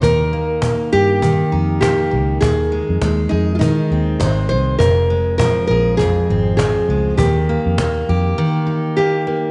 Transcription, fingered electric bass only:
X:1
M:4/4
L:1/16
Q:"Swing 16ths" 1/4=101
K:Ebmix
V:1 name="Fingered electric bass" clef=bass
E,,6 G,,4 F,,4 D,,2 | E,,3 F,, E,,2 F,,3 z E,,2 A,,,2 C,,2 | F,,,6 B,,,4 A,,,4 D,,2 | E,,3 F,, E,,2 F,,2 z8 |]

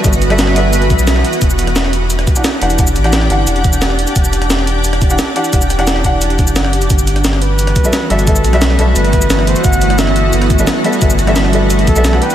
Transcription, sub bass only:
X:1
M:4/4
L:1/16
Q:1/4=175
K:G
V:1 name="Sub bass" clef=bass
G,,,8- G,,,2 B,,, B,,,3 z2 | E,,,8- E,,,2 z4 E,,,2- | E,,,2 A,,,4 G,,,2 E,,,6- E,,, z | E,,,8 E,,,4 z4 |
E,,,8- E,,,3 F,,,4 E,,, | G,,,8- G,,,2 z4 G,,,2- | G,,,2 B,,,4 B,,,2 G,,,6- G,,, z | G,,,8 G,,,4 z4 |
G,,,8- G,,,2 B,,, B,,,3 z2 |]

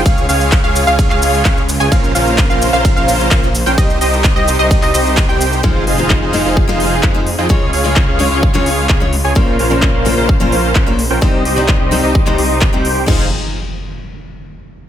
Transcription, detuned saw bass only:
X:1
M:4/4
L:1/16
Q:1/4=129
K:Fm
V:1 name="Detuned saw bass" clef=bass
D,,2 D,,3 D,,2 D,,2 D,,3 z3 D,, | B,,,2 B,,,3 B,,,2 B,,,2 B,,,3 z3 B,,, | C,,2 C,,3 C,,2 C,,2 C,, C,,3 C,,3 | z2 F,,,3 F,,,2 F,,,2 F,,,3 F,,3 F,, |
z2 D,,3 D,,2 D,,2 D,,3 z3 D,, | B,,,2 B,,,3 B,,,2 B,,,2 B,,,3 B,,,3 B,,, | z2 C,,3 C,,2 C,,2 C,, C,,3 C,,3 | F,,,2 z12 z2 |]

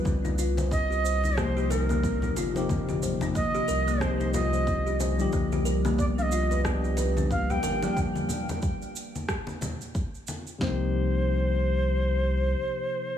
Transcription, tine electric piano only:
X:1
M:4/4
L:1/16
Q:"Swing 16ths" 1/4=91
K:Cm
V:1 name="Tine electric piano"
z8 [C,F,B,EG]6- [C,F,B,EG] [C,F,B,EG]- | [C,F,B,EG]8 [C,F,B,EG]6- [C,F,B,EG] [D,F,G,G]- | [D,F,G,G]8 [F,G,DG]6- [F,G,DG] [F,G,DG]- | [F,G,DG]2 z12 z2 |
[C,F,B,EG]16 |]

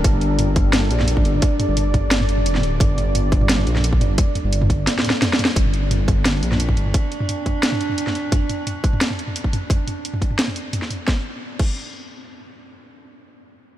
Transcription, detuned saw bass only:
X:1
M:4/4
L:1/16
Q:1/4=174
K:Gm
V:1 name="Detuned saw bass" clef=bass
G,,,8- G,,,2 B,,,4 G,,,2 | z3 G,,,8- G,,, F,,,2 D,,,2 | G,,,8- G,,,2 B,,,4 G,,,2 | z3 G,,,4- G,,, z8 |
G,,,8- G,,,2 B,,,4 G,,,2 | z16 | z16 | z16 |
z16 | z16 |]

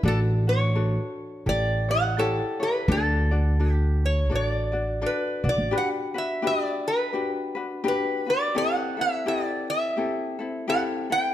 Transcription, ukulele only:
X:1
M:4/4
L:1/8
Q:"Swing" 1/4=85
K:D
V:1 name="Ukulele"
[DFAd] [DF] [DFA]2 [EGA] [EGc] [EGAc] [EGc] | [DFAd] [DFd] [DFA]2 [DFAd] [DFd] [DFAd] [DFd] | [K:G] [DFGB] [DFB] [DFGB]2 [DFGB] [DFB] [DFGB] [DFB] | [CEGA] [CEA] [CEGA]2 [CEGA] [CEA] [CEGA] [CEA] |]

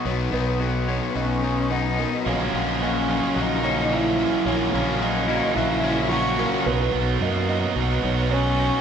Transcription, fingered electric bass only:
X:1
M:4/4
L:1/8
Q:1/4=109
K:B
V:1 name="Fingered electric bass" clef=bass
B,,, B,,,3 B,,,4 | A,,, A,,,3 A,,,4 | A,,, A,,,3 A,,,4 | B,,, B,,, F,,2 B,,, B,,,3 |]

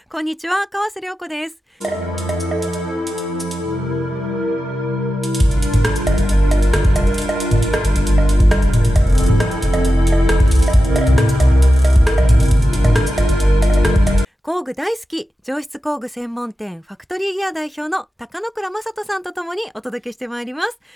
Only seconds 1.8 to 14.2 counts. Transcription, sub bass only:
X:1
M:4/4
L:1/16
Q:1/4=135
K:Gdor
V:1 name="Sub bass" clef=bass
z16 | z16 | z3 G,,, z2 G,,, G,,,4- G,,, G,,, z F,,, z | z3 G,,, z2 G,,, G,,,4- G,,, z F,,,2 F,,,- |
F,,,3 F,,, z2 F,,, F,,,4- F,,, F,,, z C,, z | z3 C,, z2 C,, C,,4- C,, z B,,,2 G,,,- | G,,,3 G,,, z2 G,,, G,,,4- G,,, G,,, z F,,, z |]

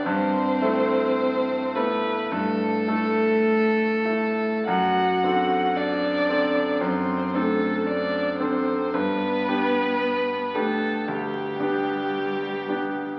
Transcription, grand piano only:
X:1
M:4/4
L:1/8
Q:1/4=55
K:G
V:1 name="Grand piano"
G,, [A,EA]2 [A,EA] G,, [A,EA]2 [A,EA] | F,, [CDA]2 [CDA] F,, [CDA]2 [CDA] | G,, [B,DG]2 [B,DG] D,, [B,DG]2 [B,DG] |]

